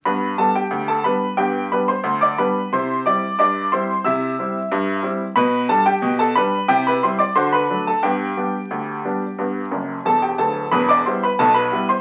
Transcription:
X:1
M:2/4
L:1/16
Q:1/4=90
K:G
V:1 name="Upright piano"
[Bb]2 [Aa] [Gg]2 [Aa] [Bb]2 | [Gg]2 [Bb] [cc']2 [dd'] [Bb]2 | [cc']2 [dd']2 [dd']2 [cc']2 | [ee']6 z2 |
[Bb]2 [Aa] [Gg]2 [Aa] [Bb]2 | [Gg] [Bb] [cc'] [dd'] [cc'] [Bb]2 [Aa] | [Gg]8- | [Gg]4 [Aa] [Gg] [Aa]2 |
[Bb] [dd'] [cc'] [Bb] [Aa] [Bb]2 [cc'] |]
V:2 name="Upright piano" clef=bass
[G,,B,]2 [G,B,D]2 D,,2 [G,B,D]2 | [G,,B,]2 [G,B,D]2 D,,2 [G,B,D]2 | [C,E]2 [G,CE]2 G,,2 [G,CE]2 | [C,E]2 [G,CE]2 G,,2 [G,CE]2 |
B,,2 [G,D]2 B,,2 [G,D]2 | [C,E]2 [G,CE]2 [D,F]2 [F,A,D]2 | [G,,B,]2 [G,B,D]2 D,,2 [G,B,D]2 | [G,,B,]2 [F,,,F,,]2 [E,,,E,,]2 [D,,,D,,]2 |
[E,,,E,,]2 [G,B,E]2 [B,,,B,,]2 [G,B,E]2 |]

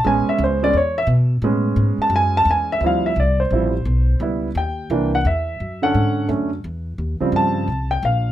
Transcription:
X:1
M:4/4
L:1/8
Q:"Swing" 1/4=173
K:Dlyd
V:1 name="Grand piano"
g e =c d ^c e z2 | z3 a g a g e | [e=f] e d =c4- c | z2 =g3 f e2- |
e f3 z4 | z2 a3 =g ^e2 |]
V:2 name="Grand piano"
[G,B,C]3 [G,B,C] z4 | [G,B,C]8 | [=F,=G,=CE] z3 [F,G,CE] z3 | [=G,B,E] z3 [E,_B,D] z3 |
z [D,CA]3 [D,A,C] z3 | z [C,^E,=G,^B,]3 z4 |]
V:3 name="Upright bass" clef=bass
A,,, z C,,2 E,,2 B,,2 | A,,2 G,, z F,,2 E,,2 | D,,2 =C,,2 A,,,2 B,,,2 | C,,2 ^D,,2 =C,,2 E,,2 |
F,,2 G,,2 F,,2 E,,2 | ^D,, z =G,,2 ^B,,,2 ^A,,,2 |]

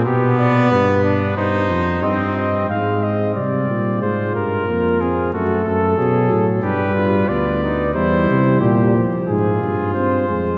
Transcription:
X:1
M:4/4
L:1/8
Q:1/4=91
K:Ab
V:1 name="Trumpet"
G =d =B2 c2 e e | f e =d2 c B2 A | =A4 =B2 =d2 | c2 G z A2 c2 |]
V:2 name="Trumpet"
=B,3 =D E2 C2 | C4 F2 F2 | _G =A _A2 =G F2 E | =E3 z F4 |]
V:3 name="Trombone" clef=bass
z8 | A,2 G,2 A,2 B, C | =A,2 _G,2 =G,2 =B,2 | G,2 G, F,2 z C A, |]
V:4 name="Bass trombone" clef=bass
=B,,2 G,,2 G,, F,, G,,2 | A,,2 C, B,, A,, G,, F,,2 | _G,, G,, =B,, =A,, =G,, G,, =D,,2 | =E,, C, B,, z A,, G,,2 F,, |]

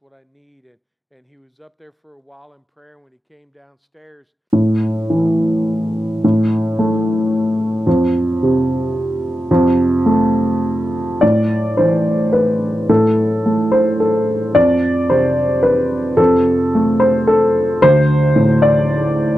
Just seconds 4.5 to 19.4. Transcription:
X:1
M:3/4
L:1/8
Q:1/4=109
K:Am
V:1 name="Upright piano"
z6 | z6 | z6 | z6 |
d2 c2 B2 | A3 c A2 | d2 c2 B2 | A3 c A2 |
c3 d3 |]
V:2 name="Upright piano" clef=bass
A,,2 E,4 | A,,2 A,4 | F,,2 C,4 | F,,2 A,4 |
A,,2 E,4 | A,,2 A,4 | F,,2 C,4 | F,,2 A,4 |
D,,2 A,,4 |]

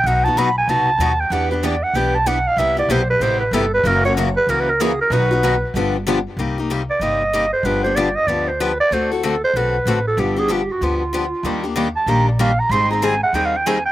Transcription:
X:1
M:4/4
L:1/8
Q:"Swing" 1/4=190
K:Em
V:1 name="Clarinet"
f a b ^g a3 =g | f B d f g a f =f | e d c B c B A B | ^A ^c z B (3A B A ^G A |
B4 z4 | [K:Cm] z3 d e3 c | =B c d e d c B d | c =E =A c =B3 A |
G A G ^F =F4- | F2 z =a b d f b | c' b a ^f (3g =f g a g |]
V:2 name="Steel-string acoustic guitar"
z8 | [E,B,DGB] z [E,B,DGB] z [E,B,DGB] z [E,B,DGB] z | [C,G,B,EG] z [C,G,B,EG] z [C,G,B,EG] z [C,G,B,EG] z | [F,^CE^A] z [F,CEA] z [F,CEA] z [F,CEA] z |
[B,,^D,F,B,^DB] z [B,,D,F,B,DB] z [=D,=F,B,=DG] z [D,F,B,DG] z | [K:Cm] z8 | z8 | z8 |
z8 | [E,G,B,DG] z [E,G,B,DG] z [E,G,B,DG] z [E,G,B,DG] z | [E,G,CEA] z [E,G,CEA] z [E,G,CEA] z [E,G,CEA] z |]
V:3 name="Steel-string acoustic guitar"
[B,,F,B,^DF] [B,DF] [B,,F,B,DF] z [B,,F,B,DF] z [B,,F,B,DF] z | [E,B,DG] [B,DG] [E,B,DG] z [E,B,DG] z [E,B,DG] z | [C,G,B,EG] [B,EG] [C,G,B,EG] z [C,G,B,EG] z [C,G,B,EG] z | [^C,E,^A,^CF] [A,CF] [C,E,A,CF] z [C,E,A,CF] z [C,E,A,CF] z |
[B,,F,B,^DF] [B,DF] [B,,F,B,DF] z [=D,=F,B,=DG] z [D,F,B,DG] z | [K:Cm] [C,G,B,EG] [B,EG] [C,G,B,EG] z [C,G,B,EG] z [C,G,B,EG] z | [D,F,=B,DG] [B,DG] [D,F,B,DG] z [D,F,B,DG] z [D,F,B,DG] z | [D,=A,C^F=A] [CFA] [D,A,CFA] z [D,A,CFA] z [D,A,CFA] z |
[D,F,=B,DG] [B,DG] [D,F,B,DG] z [D,F,B,DG] z [D,F,B,DG] z | [E,G,B,DG] [B,DG] [E,G,B,DG] z [E,G,B,DG] z [E,G,B,DG] z | [E,G,CEA] [CEA] [E,G,CEA] z [E,G,CEA] z [E,G,CEA] z |]
V:4 name="Upright bass" clef=bass
B,,,2 B,,,2 C,,2 ^D,,2 | E,,4 B,,,4 | C,,2 B,,,2 A,,,2 G,,,2 | F,,,4 ^C,,4 |
B,,,4 G,,,4 | [K:Cm] C,,4 G,,,4 | G,,,4 D,,4 | D,,4 =B,,,2 =A,,,2 |
G,,,4 D,,4 | E,,4 B,,,4 | A,,,4 E,,4 |]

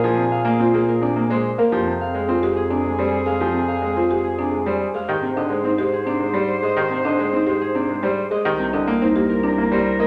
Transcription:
X:1
M:3/4
L:1/16
Q:1/4=107
K:Fdor
V:1 name="Harp"
[Bcdfa]2 f2 c2 B d2 c2 f | g2 f2 c2 A d2 c2 f | g2 f2 c2 A d2 c2 f | g2 e2 c2 A d2 c2 e |
g2 e2 c2 A d2 c2 e | g2 e2 c2 B d2 c2 e |]
V:2 name="Soprano saxophone"
A8- A3 z | A12- | A8- A3 z | c12- |
c8- c3 z | B12 |]
V:3 name="Marimba"
A z3 F A z D z A z B | G z3 F G z D z G z A | G z3 F G z D z G z A | G z D z E G z D z G z A |
G z D z E G z D z G z A | G z D z E G z D z G z B |]
V:4 name="Grand piano" clef=bass
F, C, z B, C B, z C, B, A, z B, | F, C, z A, C A, z C, A, G, z A, | F, C, z A, C A, z C, A, G, z A, | E, C, D, A, C A, z C, A, G, z A, |
E, C, D, A, C A, z C, A, G, z A, | E, C, D, B, C B, z C, B, G, z B, |]
V:5 name="Bass clarinet" clef=bass
B,,12 | F,,12- | F,,12 | A,,12- |
A,,12 | C,,12 |]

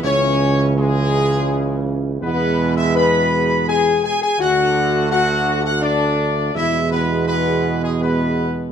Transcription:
X:1
M:3/4
L:1/16
Q:1/4=83
K:E
V:1 name="Trumpet section"
c4 G6 z2 | B3 e b4 g2 g g | f4 f3 f =d4 | e2 B2 B3 G B4 |]
V:2 name="French horn section"
C4 G,6 z2 | B,3 E B4 G2 G G | F4 F3 F =D4 | E2 B,2 B,3 G, B,4 |]
V:3 name="Trombone section" clef=bass
[C,E,]12 | [B,,G,]12 | [=D,A,]12 | [B,,G,]12 |]
V:4 name="Tuba" clef=bass
C,,12 | E,,8- E,,2 z2 | =D,,12 | E,,12 |]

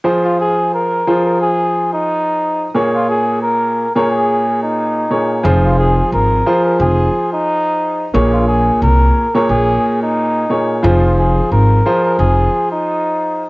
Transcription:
X:1
M:4/4
L:1/16
Q:"Swing 16ths" 1/4=89
K:Fm
V:1 name="Muted trumpet"
z F A2 B3 B A3 E4- E | z F A2 B3 B A3 E4- E | z F A2 B3 B A3 E4- E | z F A2 B3 B A3 E4- E |
z F A2 B3 B A3 E4- E |]
V:2 name="Upright piano"
[F,FAc]6 [F,FAc]8- [F,FAc] z | [B,,B,Ad]6 z [B,,B,Ad]6 z [B,,B,Ad]2 | [F,FAc]6 [F,FAc]8- [F,FAc] z | [B,,B,Ad]6 z [B,,B,Ad]6 z [B,,B,Ad]2 |
[F,FAc]6 [F,FAc]8- [F,FAc] z |]
V:3 name="Upright bass" clef=bass
z16 | z16 | F,,,4 A,,,2 z2 F,,,2 z6 | B,,,4 C,,2 z2 B,,,2 z6 |
F,,,4 A,,,2 z2 F,,,2 z6 |]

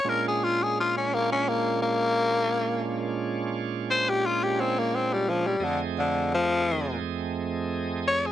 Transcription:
X:1
M:4/4
L:1/16
Q:1/4=86
K:Fdor
V:1 name="Tenor saxophone"
B A F A F ^C B, C B,2 B,6- | B,2 z4 c G F G C B, C G, F, G, | D, z D,2 F,4 z6 _d ^G |]
V:2 name="Tonewheel organ"
[B,,A,^CDF]16- | [B,,A,^CDF]16 | [F,,=A,C^Ge]16 |]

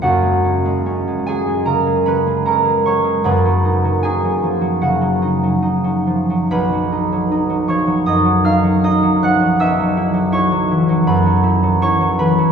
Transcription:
X:1
M:4/4
L:1/16
Q:1/4=76
K:F#
V:1 name="Harp"
[Ff]6 [Gg]2 [Aa]2 [Bb]2 [Aa]2 [cc']2 | [Bb]4 [Gg]4 [Ff]8 | [Bb]6 [cc']2 [dd']2 [ee']2 [dd']2 [ff']2 | [=e=e']4 [cc']4 [Bb]4 [cc']2 [Bb]2 |]
V:2 name="Harp" clef=bass
[F,,,F,,_G,_B,] ^G, C G, C G, F, G, C, G, C G, C G, F, G, | [F,,,F,,] F, D F, D F, E, F, C, F, D F, D F, E, F, | B,,, F, D F, D F, E, F, F,, F, D F, D F, E, F, | B,,, F, =E F, E F, =E, F, F,, F, E F, E F, E, F, |]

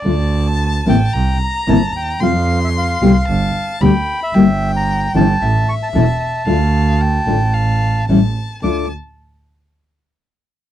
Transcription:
X:1
M:4/4
L:1/16
Q:1/4=112
K:Dm
V:1 name="Bandoneon"
d3 a3 g4 b2 a2 g2 | f3 e f8 g3 e- | e3 b3 a4 ^c' a a4- | a12 z4 |
d'2 z12 z2 |]
V:2 name="Violin"
a8 b8 | c'8 a4 =b4 | g8 e8 | f4 g4 f4 a4 |
a2 z12 z2 |]
V:3 name="Nylon-string guitar"
[D,A,DF]2 z4 [C,E,B,CE]2 z4 [C,E,B,CE]2 z2 | [C,F,A,CF]2 z4 [=B,,D,G,=B,G]2 z4 [B,,D,G,B,G]2 z2 | [G,B,EG]2 z4 [E,A,^CE]2 z4 [E,A,CE]2 z2 | [D,A,DF]2 z4 [D,A,DF]2 z4 [E,G,^CE]2 z2 |
[D,A,DF]2 z12 z2 |]
V:4 name="Double bass" clef=bass
D,,6 A,,,2 C,,2 z2 G,,,2 _E,,2 | F,,6 C,,2 G,,,2 z2 D,,2 z2 | G,,,6 G,,,2 A,,,2 z2 E,,,2 z2 | D,,6 A,,,6 A,,,2 z2 |
D,,2 z12 z2 |]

